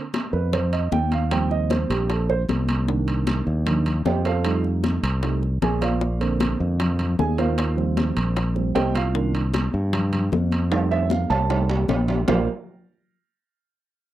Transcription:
0.14 high bongo, high conga, high timbale
0.33 F2 B4, high conga
0.53 C5, high bongo, high conga, low conga, high timbale
0.72 D#5, high bongo, high conga, high timbale
0.92 D#2 G5, high bongo, low bongo, high conga
1.11 F5, high bongo, high conga, high timbale
1.31 F3 G3 C4 G5, high bongo, high conga, high timbale
1.50 D#5, high bongo, high conga
1.70 C5, high bongo, high conga, high timbale
1.90 A#1 G4, high conga, high timbale
2.09 A4, high bongo, high conga, high timbale
2.29 C5, high bongo, high conga
2.49 C2, high bongo, low bongo, high conga, high timbale
2.68 high bongo, high conga, high timbale
2.88 D#3 A#3 D4, high bongo, high conga
3.08 high bongo, high timbale
3.27 high bongo, high conga, high timbale
3.47 D#2, high conga
3.66 D#3 A#3 D4, high bongo, high conga, low conga, high timbale
3.86 high bongo, high conga, low conga, high timbale
4.05 F2 G4 C5 D#5 G5, high bongo, low bongo, high conga, low timbale
4.25 F4 A4 C5 F5, high bongo, high timbale
4.44 G3 A3 D#4, high bongo, high conga, high timbale
4.64 high bongo, high conga
4.83 high bongo, high conga, high timbale
5.03 C2, high conga, high timbale
5.22 G3 A3 D#4, high bongo, high conga, high timbale
5.43 high bongo, high conga
5.62 A#1 G#4 G#5, high bongo, low bongo, high conga, high timbale
5.81 F4 C5 D5 F5, high bongo, high conga, high timbale
6.01 high bongo, high conga
6.20 D3 A#3 C4, high bongo, high conga, high timbale
6.40 high bongo, high conga, high timbale
6.60 F2, high conga
6.80 high bongo, high conga, low conga, high timbale
6.99 high bongo, high conga, low conga, high timbale
7.19 D#2 G#4 G#5, high bongo, low bongo, high conga
7.38 F4 A#4 C5 F5, high bongo, high conga, high timbale
7.58 high bongo, high conga, high timbale
7.76 F3 G3 C4, high bongo, high conga
7.97 high bongo, high conga, high timbale
8.17 A#1, high conga, high timbale
8.36 high bongo, high timbale
8.55 F3 G3 C4, high bongo, high conga
8.75 C2 G4 C5 D#5 G5, high bongo, low bongo, high conga, high timbale
8.95 F4 F5, high bongo, high conga, high timbale
9.14 D#3 A#3 D4, high bongo, high conga
9.35 high bongo, high timbale
9.54 high bongo, high conga, high timbale
9.73 G2, high conga
9.93 high bongo, high conga, low conga, high timbale
10.13 high bongo, high conga, low conga, high timbale
10.32 F2, high bongo, low bongo, high conga
10.52 high bongo, high conga, high timbale
10.71 G3 A3 D#4, high bongo, high conga, high timbale
10.91 E5, high bongo, high conga, high timbale
11.10 F5, high bongo, high conga
11.30 C2 A5, high conga, low timbale
11.49 G3 A3 D#4, high bongo, high conga, low timbale
11.69 high bongo, high conga, low timbale
11.88 A#1, high bongo, low bongo, high conga, low timbale
12.08 high bongo, high conga, low timbale
12.28 A#1 A#3 F4 A#4 C5 D5 F5, low bongo, low conga, low timbale

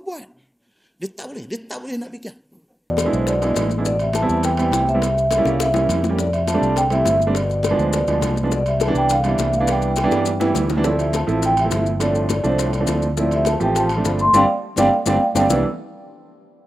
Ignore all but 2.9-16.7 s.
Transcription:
Already playing: E2 B2 D5
2.97 high bongo, high conga, high timbale, maracas
3.06 G#3 B3 D4 E4
3.12 B1 A2 C5, high conga, maracas
3.27 B2 D5, high bongo, high conga, high timbale, maracas
3.42 G#3 B3 D4 E4, high bongo, high timbale, maracas
3.55 A1, high bongo, low bongo, high conga, high timbale, low timbale, maracas
3.70 high bongo, high conga, maracas
3.78 G#3 B3 D4 E4
3.85 B2 D5, high bongo, maracas
3.99 C3 E5, high conga, high timbale, maracas
4.13 E3 A5, high bongo, high conga, high timbale, maracas
4.22 G3 B3 C4 E4
4.29 E2, maracas
4.42 E3 G5, high bongo, high timbale, maracas
4.57 G3 B3 C4 E4, high conga, high timbale, maracas
4.71 C2, high bongo, low bongo, high conga, high timbale, maracas
4.86 C3 E5, high conga, maracas
4.94 G3 B3 C4 E4
5.02 high bongo, high timbale, maracas
5.16 high bongo, high conga, maracas
5.31 C3 E5, high bongo, high conga, high timbale, maracas
5.38 G3 A#3 C#4 E4
5.45 C2 C#3 F5, high bongo, high conga, maracas
5.59 C3 E5, high bongo, high conga, high timbale, maracas
5.74 G3 A#3 C#4 E4, low bongo, high conga, high timbale, maracas
5.88 F2, high conga, high timbale, low timbale, maracas
6.04 low bongo, high conga, maracas
6.09 G3 A#3 C#4 G4
6.18 A2 D5, high bongo, maracas
6.33 C3 E5, high conga, high timbale, maracas
6.46 F3 A5, high bongo, high conga, high timbale, maracas
6.54 G3 A3 C4 D4
6.62 C2, high conga, maracas
6.76 D3 G5, high bongo, high conga, high timbale, maracas
6.90 C3 G3 A3 C4 E4 E5, high conga, high timbale, maracas
7.05 G1, high bongo, low bongo, high conga, high timbale, maracas
7.20 high conga, maracas
7.27 G3 A3 C4 D4
7.35 B2 D5, high bongo, high conga, high timbale, maracas
7.49 high bongo, high conga, maracas
7.63 high bongo, high conga, high timbale, maracas
7.71 F3 G#3 B3 D4
7.78 D2 G#2 C5, maracas
7.93 B2 D5, high bongo, high timbale, maracas
8.07 D2 F3 G#3 B3 D4, high bongo, high conga, high timbale, maracas
8.21 C2, high bongo, low bongo, high conga, high timbale, maracas
8.36 high bongo, high conga, maracas
8.43 F3 G#3 B3 D4
8.51 B2 D5, high bongo, high conga, maracas
8.66 C3 E5, high conga, high timbale, maracas
8.80 E3 A5, high bongo, high conga, high timbale, maracas
8.87 E3 G3 B3 D4
8.94 C2 E3 G5, maracas
9.09 D3 F5, high bongo, high timbale, maracas
9.24 C3 E3 G3 B3 D4 E5, high conga, high timbale, maracas
9.38 C2, high bongo, low bongo, high conga, high timbale, low timbale, maracas
9.53 D3 F5, high conga, maracas
9.60 E3 G3 B3 D4
9.67 E3 G5, high bongo, high conga, high timbale, maracas
9.82 high bongo, maracas
9.96 high bongo, high conga, high timbale, maracas
10.03 E3 G3 B3 D4
10.11 G2, high bongo, high timbale, maracas
10.25 low bongo, maracas
10.40 E3 G3 B3 E4, low bongo, high timbale, maracas
10.55 D2, low bongo, high conga, low timbale, maracas
10.69 low bongo, high conga, low timbale, maracas
10.77 E3 G3 B3 D4
10.84 A2 F3 A3 C4 E4 D5, high bongo, maracas
10.99 C3 E5, high timbale, maracas
11.12 F3, high bongo, high conga, high timbale, maracas
11.16 A5
11.27 A1 F3 A3 C4 E4, high conga, maracas
11.42 D3 G5, high bongo, high conga, high timbale, maracas
11.57 C3 E5, high conga, high timbale, maracas
11.64 F3 A3 C4 E4
11.71 G1, high bongo, low bongo, high conga, high timbale, low timbale, maracas
11.86 high conga, maracas
11.99 A2 F3 A3 C4 D4 D5, high bongo, high conga, high timbale, maracas
12.15 high bongo, maracas
12.29 high bongo, high conga, high timbale, maracas
12.43 C2 A2 F3 A3 C4 D4 C5, maracas
12.58 A2 D5, high bongo, high conga, high timbale, maracas
12.73 high bongo, high conga, high timbale, maracas
12.80 F3 A3 C4 D4
12.87 D2, high bongo, low bongo, high conga, high timbale, low timbale, maracas
13.02 high bongo, high conga, maracas
13.17 A2 F3 A3 C4 E4 D5, high bongo, high conga, maracas
13.31 C3 E5, high timbale, maracas
13.45 F3 A5, high bongo, high conga, high timbale, maracas
13.60 A1 E3 F3 A3 C4 G4 G5, maracas
13.75 F3 A5, high bongo, high conga, high timbale, maracas
13.89 high conga, high timbale, maracas
13.97 F3 A3 C4 D4
14.04 G1 F3 B5, high bongo, low bongo, high conga, high timbale, maracas
14.19 A3 C6, high conga, maracas
14.33 G1 D3 G3 C4 D4 D5 F5 G5, low bongo, high conga, high timbale, maracas
14.76 G1 D3 G3 C4 D4 D5 F5 G5, low bongo, high conga, high timbale, maracas
15.05 G1 D3 G3 C4 D4 D5 F5 G5, low bongo, high conga, high timbale, maracas
15.35 G1 D3 G3 C4 D4 D5 F5 G5, low bongo, high conga, high timbale, maracas
15.49 C2 C3 E3 G3 B3 D4 E6, low bongo, low conga, low timbale, maracas

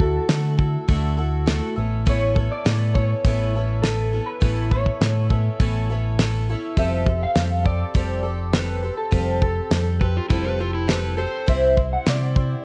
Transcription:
Already playing: D2
0.00 E4 F#4 A4, kick
0.28 D3 A3 E4 F#4 A4, snare, open hi-hat
0.57 E4 F#4 A4, kick
0.88 D2 D3 A3 E4 F#4 A4, kick, open hi-hat
1.17 E4 F#4 A4
1.46 A3 E4 F#4 A4, snare, open hi-hat
1.76 A1 B3 C#4 E4 A4
2.05 A2 E3 B3 C#4 E4 A4, kick, open hi-hat
2.10 C#5
2.35 B3 C#4 E4 A4, kick
2.52 D5
2.65 A2 B3 C#4 E4 A4, snare, open hi-hat
2.94 B3 C#4 E4 A4 C#5, kick
3.25 A1 A2 E3 B3 C#4 E4 A4, kick, open hi-hat
3.55 B3 C#4 E4 A4
3.82 B3 C#4 E4 A4, snare, open hi-hat
3.86 A4
4.13 B3 C#4 E4 A4
4.26 B4
4.40 A1 A2 E3 B3 C#4 E4 A4, kick, open hi-hat
4.71 B3 C#4 E4 A4 C#5, kick
4.86 kick
5.01 A2 B3 C#4 E4 A4, snare, open hi-hat
5.30 B3 C#4 E4 A4, kick
5.60 A1 A2 E3 B3 C#4 E4 A4, kick, open hi-hat
5.90 B3 C#4 E4 A4
6.19 B3 C#4 E4 A4, snare, open hi-hat
6.50 B3 C#4 E4 A4
6.77 F1 F3 G3 C4 G4 A4 E5, kick, open hi-hat
7.06 C4 G4 A4, kick
7.23 F5
7.35 F2 G3 C4 G4 A4, snare, open hi-hat
7.64 C4 G4 A4 D5, kick
7.94 F1 F3 G3 C4 G4 A4, kick, open hi-hat
8.23 C4 G4 A4
8.53 G3 C4 G4 A4 B4, snare, open hi-hat
8.83 C4 G4 A4
8.97 A4
9.11 F1 F3 G3 C4 G4 A4, kick, open hi-hat
9.41 C4 G4 A4, kick
9.71 F2 G3 C4 G4 A4, snare, open hi-hat
10.01 C4 G4 A4 B4, kick
10.17 F4
10.29 F1 F3 G3 C4 E4 G4 A4, kick, open hi-hat
10.45 B4
10.59 C4 F4 G4 A4
10.75 E4
10.87 G3 C4 G4 A4 B4, snare, open hi-hat
11.17 C4 G4 A4 C5
11.47 C2 C3 E3 G3 C4 E4 C5 E5, kick, open hi-hat
11.77 G3 C4 E4 C5, kick
11.93 F#5
12.06 C3 G3 C4 E4 C5 D5, snare, open hi-hat
12.35 G3 C4 E4 C5, kick

